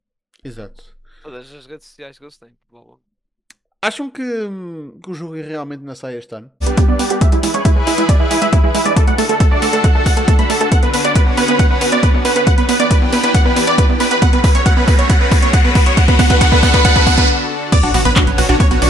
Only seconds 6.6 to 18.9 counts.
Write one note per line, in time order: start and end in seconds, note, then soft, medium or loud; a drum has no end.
6.60 7.20 G3 medium
6.60 7.20 B3 medium
6.60 7.20 D4 medium
6.67 6.74 G1 medium
6.67 6.71 B3 medium
6.67 6.73 G4 medium
6.67 closed hi-hat medium
6.77 6.82 B3 medium
6.77 6.84 G4 medium
6.77 kick loud
6.77 closed hi-hat medium
6.88 6.93 B3 medium
6.88 6.95 D5 loud
6.99 7.07 G1 loud
6.99 7.04 B3 medium
6.99 7.06 G4 medium
6.99 open hi-hat medium
7.10 7.18 G1 medium
7.10 7.15 B3 medium
7.10 7.17 G4 medium
7.10 closed hi-hat medium
7.21 8.95 E3 medium
7.21 7.26 G#3 medium
7.21 8.95 E4 medium
7.21 8.95 G#4 medium
7.21 8.95 B4 medium
7.21 7.28 E5 loud
7.21 kick loud
7.21 closed hi-hat medium
7.32 7.40 E2 medium
7.32 7.37 G#3 medium
7.32 7.39 E4 medium
7.32 closed hi-hat soft
7.43 7.51 E2 loud
7.43 7.48 G#3 medium
7.43 7.50 E4 medium
7.43 open hi-hat loud
7.54 7.62 E2 medium
7.54 7.59 G#3 medium
7.54 7.61 C#5 medium
7.54 closed hi-hat soft
7.65 7.70 G#3 medium
7.65 7.72 E4 medium
7.65 kick loud
7.65 closed hi-hat medium
7.76 7.83 E2 medium
7.76 7.81 G#3 medium
7.87 7.94 E2 loud
7.87 7.92 G#3 medium
7.87 7.94 E4 medium
7.87 open hi-hat loud
7.98 8.05 E2 medium
7.98 8.03 G#3 medium
7.98 8.05 E4 medium
7.98 closed hi-hat soft
8.09 8.14 G#3 medium
8.09 8.16 D5 medium
8.09 kick loud
8.09 closed hi-hat medium
8.20 8.27 E2 medium
8.20 8.25 G#3 medium
8.20 8.27 E4 medium
8.31 8.38 E2 loud
8.31 8.36 G#3 medium
8.31 8.38 E4 medium
8.31 open hi-hat loud
8.42 8.49 E2 medium
8.42 8.47 G#3 medium
8.42 8.48 E5 medium
8.42 closed hi-hat medium
8.53 8.58 G#3 medium
8.53 8.59 E4 medium
8.53 kick loud
8.53 closed hi-hat medium
8.64 8.71 D2 medium
8.64 8.69 G#3 medium
8.64 8.70 E4 medium
8.75 8.82 E2 loud
8.75 8.79 G#3 medium
8.75 8.81 E4 medium
8.75 open hi-hat loud
8.85 8.93 E2 medium
8.85 8.90 G#3 medium
8.85 8.92 D5 medium
8.85 closed hi-hat soft
8.96 12.43 D3 medium
8.96 9.01 A3 medium
8.96 10.70 D4 medium
8.96 10.70 F#4 medium
8.96 9.03 A4 medium
8.96 10.70 A4 loud
8.96 kick loud
8.96 closed hi-hat medium
9.07 9.15 D2 medium
9.07 9.12 A3 medium
9.07 9.14 F#5 medium
9.07 closed hi-hat soft
9.18 9.26 D2 loud
9.18 9.23 A3 medium
9.18 9.25 A4 medium
9.18 open hi-hat loud
9.29 9.37 D2 medium
9.29 9.34 A3 medium
9.29 9.36 A4 medium
9.29 closed hi-hat soft
9.40 9.45 A3 medium
9.40 9.47 A4 medium
9.40 kick loud
9.40 closed hi-hat medium
9.51 9.59 D2 medium
9.51 9.56 A3 medium
9.51 9.58 D5 loud
9.62 9.70 D2 loud
9.62 9.67 A3 medium
9.62 9.69 A4 medium
9.62 open hi-hat medium
9.73 9.81 D2 medium
9.73 9.78 A3 medium
9.73 9.80 A4 medium
9.73 closed hi-hat soft
9.84 9.89 A3 medium
9.84 9.91 F#5 medium
9.84 kick loud
9.84 closed hi-hat medium
9.95 10.02 D2 medium
9.95 10.00 A3 medium
9.95 10.02 A4 medium
10.06 10.13 D2 loud
10.06 10.11 A3 medium
10.06 10.13 F#5 medium
10.06 kick medium
10.06 open hi-hat loud
10.17 10.24 D2 medium
10.17 10.22 A3 medium
10.17 10.24 A4 medium
10.17 closed hi-hat medium
10.28 10.33 A3 medium
10.28 10.35 A4 medium
10.28 kick loud
10.28 closed hi-hat medium
10.39 10.46 A1 medium
10.39 10.44 A3 medium
10.39 10.46 B5 medium
10.39 closed hi-hat soft
10.50 10.57 D2 loud
10.50 10.55 A3 medium
10.50 10.57 A4 medium
10.50 open hi-hat loud
10.61 10.68 D2 medium
10.61 10.66 A3 medium
10.61 10.68 A4 medium
10.61 closed hi-hat soft
10.72 14.19 B3 medium
10.72 10.77 B3 medium
10.72 12.45 C#4 medium
10.72 12.45 F#4 medium
10.72 10.78 F#5 medium
10.72 kick loud
10.72 closed hi-hat medium
10.72 riser medium
10.83 10.90 D2 medium
10.83 10.88 B3 medium
10.83 10.89 B4 medium
10.83 closed hi-hat soft
10.94 11.01 D2 loud
10.94 10.98 B3 medium
10.94 11.00 B4 medium
10.94 open hi-hat loud
11.04 11.12 D2 medium
11.04 11.09 B3 medium
11.04 11.11 D5 medium
11.04 closed hi-hat soft
11.15 11.20 B3 medium
11.15 11.22 B4 medium
11.15 kick loud
11.15 closed hi-hat medium
11.26 11.34 D2 medium
11.26 11.31 B3 medium
11.37 11.45 D2 loud
11.37 11.42 B3 medium
11.37 11.44 B4 medium
11.37 open hi-hat medium
11.48 11.56 D2 medium
11.48 11.53 B3 medium
11.48 11.55 B4 medium
11.48 closed hi-hat soft
11.59 11.64 B3 medium
11.59 11.66 F#5 medium
11.59 kick loud
11.59 closed hi-hat medium
11.70 11.78 D2 medium
11.70 11.75 B3 medium
11.70 11.77 B4 medium
11.81 11.89 D2 loud
11.81 11.86 B3 medium
11.81 11.88 B4 medium
11.81 open hi-hat loud
11.92 11.99 D2 medium
11.92 11.97 B3 medium
11.92 11.99 D5 medium
11.92 closed hi-hat medium
12.03 12.08 B3 medium
12.03 12.10 B4 medium
12.03 kick loud
12.03 closed hi-hat medium
12.14 12.21 D2 medium
12.14 12.19 B3 medium
12.25 12.32 D2 loud
12.25 12.30 B3 medium
12.25 12.32 B4 medium
12.25 open hi-hat medium
12.36 12.43 D2 medium
12.36 12.41 B3 medium
12.36 12.43 B4 medium
12.36 closed hi-hat medium
12.47 14.20 E3 medium
12.47 12.52 B3 medium
12.47 14.20 D4 medium
12.47 14.20 G4 medium
12.47 12.54 F#5 medium
12.47 kick loud
12.47 closed hi-hat medium
12.58 12.65 E2 medium
12.58 12.63 B3 medium
12.58 12.65 B4 medium
12.58 closed hi-hat soft
12.69 12.76 E2 loud
12.69 12.74 B3 medium
12.69 12.76 B4 medium
12.69 open hi-hat loud
12.80 12.87 E2 medium
12.80 12.85 B3 medium
12.80 12.86 D5 medium
12.80 closed hi-hat medium
12.91 12.96 B3 medium
12.91 12.97 B4 medium
12.91 kick loud
12.91 closed hi-hat medium
13.02 13.09 E2 medium
13.02 13.07 B3 medium
13.13 13.20 E2 loud
13.13 13.17 B3 medium
13.13 13.19 B4 medium
13.13 open hi-hat medium
13.23 13.31 E2 medium
13.23 13.28 B3 medium
13.23 13.30 B4 medium
13.23 closed hi-hat medium
13.34 13.39 B3 medium
13.34 13.41 F#5 medium
13.34 kick loud
13.34 closed hi-hat medium
13.45 13.53 E2 medium
13.45 13.50 B3 medium
13.45 13.52 B4 medium
13.56 13.64 E2 loud
13.56 13.61 B3 medium
13.56 13.63 B4 medium
13.56 open hi-hat loud
13.67 13.75 E2 medium
13.67 13.72 B3 medium
13.67 13.74 D5 medium
13.67 closed hi-hat medium
13.78 13.83 B3 medium
13.78 13.85 B4 medium
13.78 kick loud
13.78 closed hi-hat medium
13.89 13.97 D2 medium
13.89 13.94 B3 medium
14.00 14.08 E2 loud
14.00 14.05 B3 medium
14.00 14.07 B4 medium
14.00 open hi-hat medium
14.11 14.18 E2 medium
14.11 14.16 B3 medium
14.11 14.18 B4 medium
14.11 closed hi-hat medium
14.22 15.95 A3 medium
14.22 14.27 B3 medium
14.22 15.95 C#4 medium
14.22 17.69 F#4 loud
14.22 14.29 F#5 medium
14.22 kick loud
14.22 closed hi-hat medium
14.33 14.40 F#2 medium
14.33 14.38 B3 medium
14.33 14.40 B4 medium
14.33 closed hi-hat soft
14.44 14.51 F#2 loud
14.44 14.49 B3 medium
14.44 14.51 B4 medium
14.44 kick loud
14.44 open hi-hat loud
14.55 14.62 F#2 medium
14.55 14.60 B3 medium
14.55 14.62 C#5 medium
14.55 closed hi-hat medium
14.66 14.71 B3 medium
14.66 14.73 F#5 loud
14.66 kick loud
14.66 closed hi-hat medium
14.77 14.84 F#2 medium
14.77 14.82 B3 medium
14.77 14.84 B4 medium
14.88 14.95 F#2 loud
14.88 14.93 B3 medium
14.88 14.95 B4 medium
14.88 kick loud
14.88 open hi-hat medium
14.99 15.06 F#2 medium
14.99 15.04 B3 medium
14.99 15.05 C#5 medium
14.99 closed hi-hat medium
15.10 15.15 B3 medium
15.10 15.16 F#5 loud
15.10 kick loud
15.10 closed hi-hat medium
15.21 15.28 F#2 medium
15.21 15.25 B3 medium
15.21 15.27 B4 medium
15.31 15.39 F#2 loud
15.31 15.36 B3 medium
15.31 15.38 B4 medium
15.31 kick loud
15.31 open hi-hat loud
15.42 15.50 F#2 medium
15.42 15.47 B3 medium
15.42 15.49 C#5 medium
15.42 closed hi-hat medium
15.53 15.58 B3 medium
15.53 15.60 F#5 loud
15.53 kick loud
15.53 closed hi-hat medium
15.64 15.72 E2 medium
15.64 15.69 B3 medium
15.64 15.71 B4 medium
15.75 15.83 F#2 loud
15.75 15.80 B3 medium
15.75 15.82 B4 medium
15.75 kick loud
15.75 open hi-hat medium
15.86 15.94 F#2 medium
15.86 15.91 B3 medium
15.86 15.93 C#5 loud
15.86 closed hi-hat medium
15.97 17.71 D3 medium
15.97 16.02 B3 medium
15.97 17.71 D4 medium
15.97 17.71 A4 loud
15.97 16.04 F#5 loud
15.97 kick loud
15.97 closed hi-hat medium
16.08 16.13 B3 medium
16.08 16.15 B4 medium
16.08 kick medium
16.08 closed hi-hat soft
16.19 16.26 D2 loud
16.19 16.24 B3 medium
16.19 16.26 F#5 loud
16.19 kick loud
16.19 open hi-hat loud
16.30 16.37 D2 medium
16.30 16.35 B3 medium
16.30 16.37 B4 medium
16.30 kick medium
16.30 closed hi-hat medium
16.41 16.46 B3 medium
16.41 16.48 F#5 loud
16.41 kick loud
16.41 closed hi-hat medium
16.52 16.59 D2 medium
16.52 16.57 B3 medium
16.52 16.59 B4 medium
16.52 kick medium
16.63 16.70 D2 loud
16.63 16.68 B3 medium
16.63 16.70 F#5 loud
16.63 kick loud
16.63 open hi-hat medium
16.74 16.79 B3 medium
16.74 16.81 B4 medium
16.74 kick medium
16.74 closed hi-hat medium
16.85 16.90 B3 medium
16.85 16.92 F#5 loud
16.85 kick loud
16.85 closed hi-hat medium
16.96 17.03 D2 medium
16.96 17.01 B3 medium
16.96 17.03 B4 medium
16.96 kick medium
16.96 closed hi-hat soft
17.07 17.14 D2 loud
17.07 17.12 B3 medium
17.07 17.13 F#5 loud
17.07 kick loud
17.07 open hi-hat loud
17.18 17.25 D2 medium
17.18 17.23 B3 medium
17.18 17.24 B4 medium
17.18 kick medium
17.18 closed hi-hat medium
17.72 18.89 D3 medium
17.72 17.77 B3 medium
17.72 18.89 B3 medium
17.72 18.89 C#4 medium
17.72 17.79 D5 loud
17.72 17.79 D6 loud
17.72 kick loud
17.72 closed hi-hat medium
17.72 crash loud
17.72 impact medium
17.83 17.91 B1 medium
17.83 17.91 D4 loud
17.83 17.90 F#4 medium
17.83 17.90 F#5 medium
17.83 closed hi-hat soft
17.94 18.02 B1 loud
17.94 17.97 B3 loud
17.94 18.01 F#4 medium
17.94 18.01 F#5 medium
17.94 open hi-hat loud
18.05 18.13 B1 medium
18.05 18.10 B3 medium
18.05 18.12 B4 medium
18.05 18.12 B5 medium
18.05 closed hi-hat soft
18.16 18.24 D4 loud
18.16 18.23 F#4 medium
18.16 18.23 F#5 medium
18.16 kick loud
18.16 clap loud
18.16 closed hi-hat medium
18.27 18.35 B1 medium
18.27 18.30 B3 loud
18.27 closed hi-hat soft
18.38 18.45 B1 loud
18.38 18.43 B3 medium
18.38 18.45 F#4 medium
18.38 18.45 F#5 medium
18.38 open hi-hat loud
18.49 18.56 B1 medium
18.49 18.56 D4 loud
18.49 18.56 F#4 medium
18.49 18.56 F#5 medium
18.49 closed hi-hat soft
18.60 18.63 B3 loud
18.60 18.67 C#5 loud
18.60 18.67 C#6 medium
18.60 kick loud
18.60 closed hi-hat medium
18.71 18.78 B1 medium
18.71 18.76 B3 medium
18.71 18.78 F#4 medium
18.71 18.78 F#5 medium
18.71 closed hi-hat soft
18.82 18.89 B1 loud
18.82 18.89 D4 loud
18.82 18.89 F#4 medium
18.82 18.89 F#5 medium
18.82 open hi-hat loud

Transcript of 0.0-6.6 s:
Exato. Todas as redes sociais que eles têm. Bom, Acham que, hum, que o jogo realmente não sai este ano?